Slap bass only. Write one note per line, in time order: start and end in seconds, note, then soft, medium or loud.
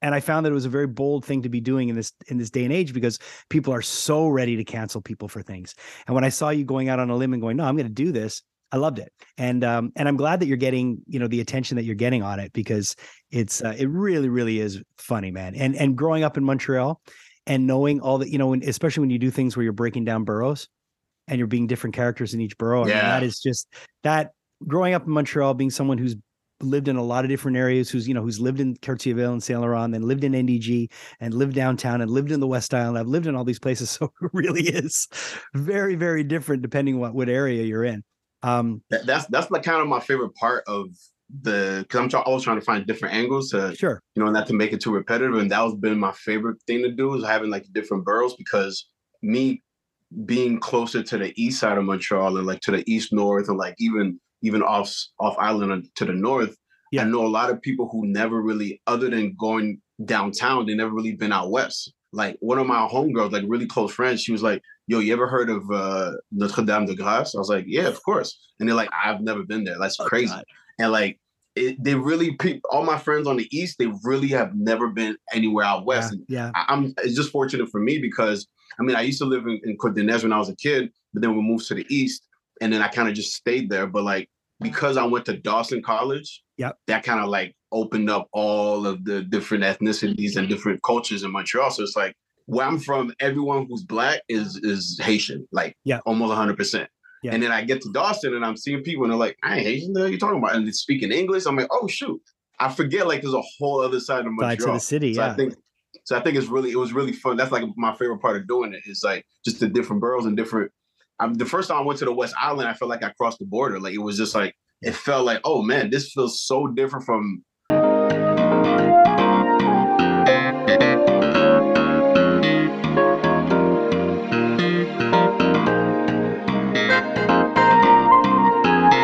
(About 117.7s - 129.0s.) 118.10 118.33 G#1 medium
118.37 118.60 A#1 medium
118.64 118.76 A#1 medium
118.78 118.89 G#1 medium
119.05 119.16 A#1 medium
119.18 119.41 C2 loud
119.59 119.82 C2 loud
119.99 120.22 F2 medium
120.26 120.49 C3 loud
120.67 120.78 G2 medium
120.80 120.92 C3 medium
121.07 121.19 C2 loud
121.21 121.32 D2 medium
121.34 121.57 D#2 loud
121.75 121.98 D#2 loud
122.15 122.38 F2 medium
122.42 122.65 D#3 loud
122.84 122.94 D#2 medium
123.24 123.46 E2 loud
123.50 123.73 F2 loud
123.92 124.15 F2 loud
124.32 124.55 A#2 medium
124.58 124.81 F3 loud
125.00 125.11 A#2 medium
125.13 125.25 F3 medium
125.40 125.52 F2 medium
125.54 125.65 A1 medium
125.66 125.89 A#1 loud
126.08 126.31 A#1 medium
126.48 126.71 C2 medium
126.75 126.98 A#2 loud
127.16 127.27 A#1 medium
127.29 127.41 F2 medium
127.56 127.68 A#1 medium
127.70 127.81 B1 medium
127.82 128.06 C2 loud
128.24 128.47 C2 loud
128.64 128.87 F2 medium
128.91 129.04 C3 loud